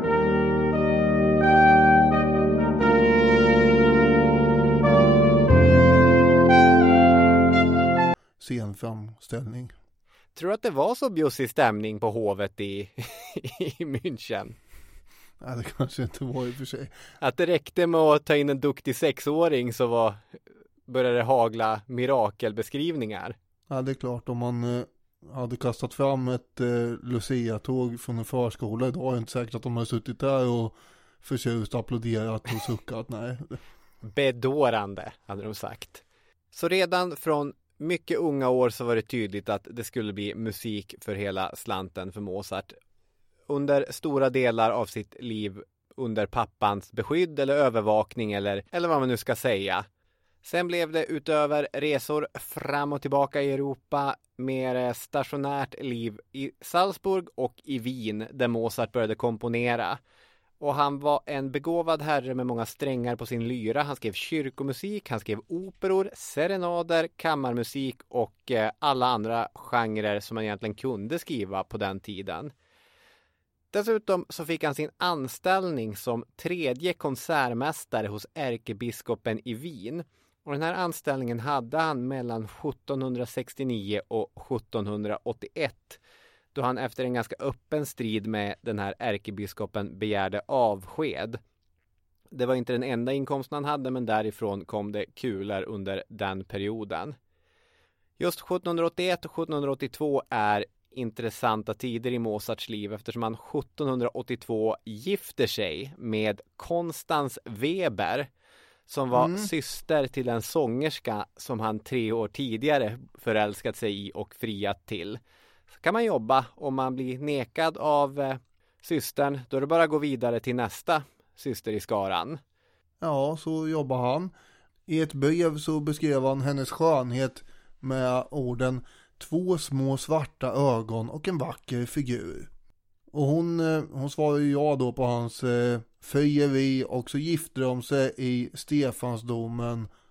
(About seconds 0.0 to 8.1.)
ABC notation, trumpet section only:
X:1
M:4/4
L:1/8
Q:1/4=89
K:Fmix
V:1 name="Trumpet section"
B2 e2 g2 (3e e B | B6 d2 | c3 g f2 (3f f a |]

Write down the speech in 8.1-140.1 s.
scenframställning. Tror du att det var så bjussig stämning på hovet i, i München? Nej, det kanske inte var i och för sig. Att det räckte med att ta in en duktig sexåring så var, började det hagla mirakelbeskrivningar. Ja, det är klart om man eh, hade kastat fram ett eh, Lucia-tåg från en förskola idag är det inte säkert att de har suttit där och förtjust applåderat och suckat. Nej, Bedårande, hade de sagt. Så redan från mycket unga år så var det tydligt att det skulle bli musik för hela slanten för Mozart. Under stora delar av sitt liv under pappans beskydd eller övervakning eller, eller vad man nu ska säga. Sen blev det utöver resor fram och tillbaka i Europa mer eh, stationärt liv i Salzburg och i Wien där Mozart började komponera. Och han var en begåvad herre med många strängar på sin lyra. Han skrev kyrkomusik, han skrev operor, serenader, kammarmusik och eh, alla andra genrer som man egentligen kunde skriva på den tiden. Dessutom så fick han sin anställning som tredje konsertmästare hos ärkebiskopen i Wien. Och den här anställningen hade han mellan 1769 och 1781 då han efter en ganska öppen strid med den här ärkebiskopen begärde avsked. Det var inte den enda inkomsten han hade men därifrån kom det kulor under den perioden. Just 1781 och 1782 är intressanta tider i Mozarts liv eftersom han 1782 gifter sig med Konstans Weber som var Mm. syster till en sångerska som han tre år tidigare förälskat sig i och friat till. Så kan man jobba om man blir nekad av eh, systern då är det bara att gå vidare till nästa syster i skaran. ja, så jobbar han. I ett brev så beskrev han hennes skönhet med orden två små svarta ögon och en vacker figur. Och hon, eh, hon svarade ja då på hans eh, och så gifte de sig i Stefansdomen